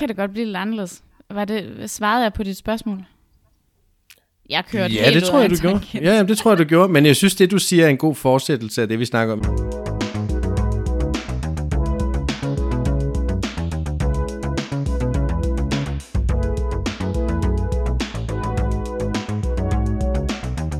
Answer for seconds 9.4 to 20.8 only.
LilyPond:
<<
  \new Staff \with { instrumentName = "Analog polysynth" } { \time 4/4 \key cis \minor \tempo 4 = 105 <gis dis' fis' b'>4 r8 <gis dis' fis' b'>16 <gis dis' fis' ais' b'>4~ <gis dis' fis' ais' b'>16 r4 | <gis cis' e' a' b'>8. r8 <gis cis' e' b'>16 <gis cis' e' b'>4~ <gis cis' e' b'>16 r4 r16 | <gis cis' e' b'>4 r8 <gis cis' e' b'>16 <gis cis' e' b'>4~ <gis cis' e' b'>16 r4 | <a e' gis' b'>8. r8 <a e' gis' b'>16 <a e' gis' b'>4~ <a e' gis' b'>16 r8. <gis dis' fis' b'>8~ |
<gis dis' fis' b'>4 r8 <gis dis' fis' b'>16 <gis dis' fis' cis''>4~ <gis dis' fis' cis''>16 r4 | }
  \new Staff \with { instrumentName = "FM bass" } { \clef bass \time 4/4 \key cis \minor gis,,8 r16 gis,,16 gis,16 gis,16 r16 fis,16 gis,8 r16 cis,16 r16 b,,16 dis,16 d,16 | cis,8 r16 cis,16 cis16 cis16 r16 b,16 cis8 r16 fis,16 r16 e,16 dis,16 d,16 | cis,8 r16 cis,16 cis16 cis16 r16 b,16 cis16 e,16 r16 cis,16 cis16 cis,16 r16 g,,16 | fis,,8 r16 fis,,16 fis,16 fis,16 r16 e,16 fis,8 r16 b,,16 r16 a,,16 gis,,16 a,,16 |
gis,,8 r16 gis,,16 gis,16 gis,16 r16 fis,16 gis,8 r16 cis,16 r16 b,,16 dis,16 d,16 | }
  \new DrumStaff \with { instrumentName = "Drums" } \drummode { \time 4/4 <hh bd>16 hh16 hh16 hh16 <hh sn>16 hh16 <hh bd>16 hh16 <hh bd>16 hh16 <hh bd>16 hh16 <hh sn>16 hh16 hh16 hh16 | <hh bd>16 hh16 <hh bd>16 hh16 <hh sn>16 hh16 <hh bd>16 hh16 <hh bd>16 hh16 <hh bd>16 hh16 <hh sn>16 hh16 hh16 hh16 | <hh bd>16 hh16 hh16 hh16 <hh sn>16 hh16 <hho bd>16 hh16 <hh bd>16 hh16 <hh bd>16 hh16 <hh sn>16 hh16 hho16 <hh bd>16 | <hh bd>16 hh16 <hh bd>16 hh16 <hh sn>16 hh16 <hh bd>16 hh16 <hh bd>16 hh16 <hh bd>16 hh16 <hh sn>16 hh16 hh16 hh16 |
<hh bd>16 hh16 hh16 hh16 <hh sn>16 hh16 <hh bd>16 hh16 <hh bd>16 hh16 <hh bd>16 hh16 <hh sn>16 hh16 hh16 hh16 | }
>>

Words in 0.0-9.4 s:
kan det godt blive lidt anderledes. Var det, svarede jeg på dit spørgsmål? Jeg kørte Ja, helt det tror jeg, du gjorde. Ja, jamen, det tror jeg, du gjorde. Men jeg synes, det du siger er en god fortsættelse af det, vi snakker om